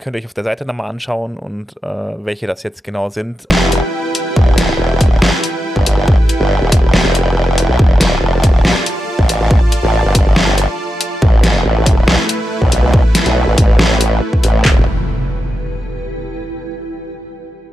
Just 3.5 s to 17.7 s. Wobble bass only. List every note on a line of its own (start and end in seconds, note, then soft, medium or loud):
3.50 3.81 F1 medium
4.36 4.78 E1 loud
4.79 5.20 E1 medium
5.22 5.31 G1 medium
5.76 6.17 G1 loud
6.40 6.60 G1 loud
6.62 7.03 E1 loud
7.05 7.67 F1 loud
7.69 7.78 B1 loud
7.79 8.20 F1 medium
8.22 8.63 F1 medium
8.65 8.74 A1 loud
9.19 9.60 A1 loud
9.83 10.03 A1 medium
10.05 10.67 G1 loud
11.22 11.63 A1 loud
11.65 12.06 A1 medium
12.08 12.17 B1 medium
12.62 13.03 B1 loud
13.26 13.46 B1 loud
13.47 13.56 A1 loud
13.58 14.20 A1 loud
14.44 14.63 A1 medium
14.65 14.85 E1 loud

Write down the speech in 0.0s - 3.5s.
könnt ihr euch auf der Seite nochmal anschauen und äh, welche das jetzt genau sind.